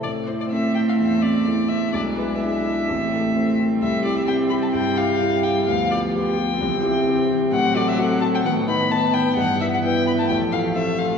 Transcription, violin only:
X:1
M:4/4
L:1/16
Q:1/4=130
K:Am
V:1 name="Violin"
d2 c d e2 g f e2 d4 e2 | d2 B2 e8- e2 z2 | e2 d e g2 b a g2 f4 g2 | f2 d2 g8- g2 z2 |
[K:Em] f2 d e f2 a g f2 b2 a2 g2 | f2 e f g2 b a g2 =f2 e2 f2 |]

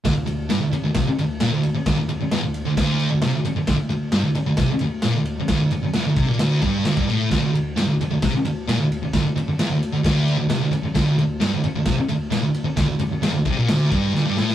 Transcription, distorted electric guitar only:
X:1
M:4/4
L:1/16
Q:1/4=132
K:Cmix
V:1 name="Distorted electric guitar" clef=bass
D,, D,, D,,2 G,, D,, z D,, C, z D,,2 B,, D,,2 z | D,, D,, z2 E,, D,,2 D,, D,,3 D,, C, D,, z2 | D,, D,, D,,2 G,, D,, z D,, C, z D,,2 B,, D,,2 z | D,, D,, z2 E,, D,, C, B,, D,,2 G,,2 D,, G,, A,,2 |
D,, D,, D,,2 G,, D,, z D,, C, z D,,2 B,, D,,2 z | D,, D,, z2 E,, D,,2 D,, D,,3 D,, C, D,, z2 | D,, D,, D,,2 G,, D,, z D,, C, z D,,2 B,, D,,2 z | D,, D,, z2 E,, D,, C, B,, D,,2 G,,2 D,, G,, A,,2 |]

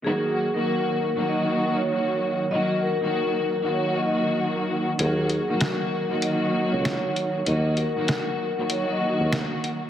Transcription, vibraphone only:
X:1
M:4/4
L:1/16
Q:"Swing 16ths" 1/4=97
K:Ebm
V:1 name="Vibraphone"
A3 B4- B e3 d4- d | e2 B6 d e e2 z4 | A3 B4- B e3 d4- d | e2 B6 d e e2 z4 |]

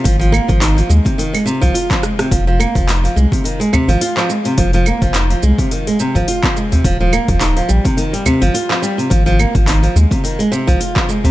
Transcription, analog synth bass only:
X:1
M:4/4
L:1/16
Q:"Swing 16ths" 1/4=106
K:Fm
V:1 name="Analog synth bass" clef=bass
A,,,2 z A,,,2 z E,, z4 C,, z4 | F,,,2 z F,,,2 z C,, z4 A,,, z4 | F,,,2 z F,,,2 z C,, z4 A,,, z4 | E,,,2 z E,,,2 z B,,, z4 G,,, z4 |
A,,,2 z A,,,2 z E,, z4 C,, z4 |]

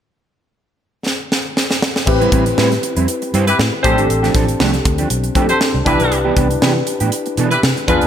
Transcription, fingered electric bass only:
X:1
M:4/4
L:1/16
Q:"Swing 16ths" 1/4=119
K:Am
V:1 name="Fingered electric bass" clef=bass
z16 | A,,,2 A,,,2 A,,2 z F,, z2 G,,2 A,, z A,,, ^G,,, | A,,,2 A,,,2 C,,2 D,,2 B,,,2 z3 C,, C,, B,,, | C,,2 C,,2 C,2 z A,, z2 B,,2 C, z E,, ^D,, |]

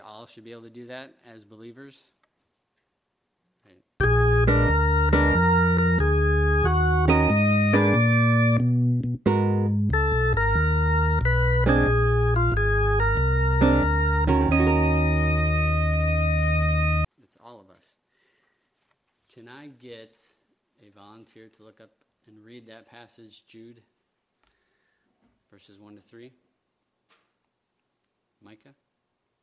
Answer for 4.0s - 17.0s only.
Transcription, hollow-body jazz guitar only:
X:1
M:4/4
L:1/8
Q:"Swing" 1/4=92
K:Bbm
V:1 name="Hollow-body jazz guitar"
z [A,_C=D] z [A,CD] z4 | z [E,DGB] z [B,=DA_c] z4 | [A,_CGB] z6 [A,=C=D] | z4 z [A,C=D] z [E,_DGB] |
[E,DGB]8 |]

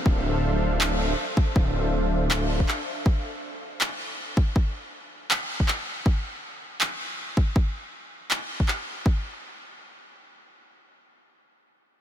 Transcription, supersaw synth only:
X:1
M:4/4
L:1/8
Q:"Swing 16ths" 1/4=160
K:Dm
V:1 name="Supersaw synth"
[DAcef]6 z2 | [DAcef]6 z2 | z8 | z8 |
z8 | z8 | z8 | z8 |]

